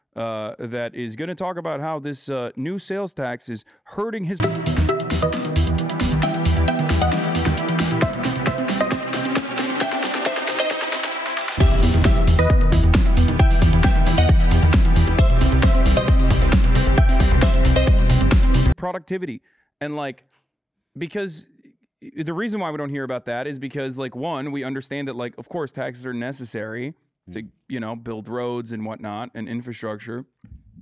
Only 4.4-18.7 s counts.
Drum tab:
CC |----------------|----------------|----------------|----------------|
HH |xxoxxxoxxxoxxxox|xxoxxxoxxxoxxxox|xxoxxxoxxxoxxxox|xxoxxxoxxxox----|
SD |o--o--o-o-----o-|o-----o-o--o--o-|o-o-o-o-o-o-o-o-|oooooooooooo-ooo|
BD |----------------|----------------|o---o---o---o---|o---o---o-------|

CC |x---------------|----------------|----------------|----------------|
HH |xxoxxxoxxxoxxxox|xooxxxoxxxoxxxox|xxoxxxo-xxoxxxox|xooxxxoxxxoxxxox|
SD |----o-------o---|----o-------o---|----o-------o---|----o-------o---|
BD |o---o---o-o-o---|o-o-o---o---o---|o---o---o-o-o---|o-o-o---o---o---|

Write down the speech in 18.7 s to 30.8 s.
productivity and like because the reason why we don't hear about that is because like one we understand that like of course taxes are necessary to you know build roads and whatnot and infrastructure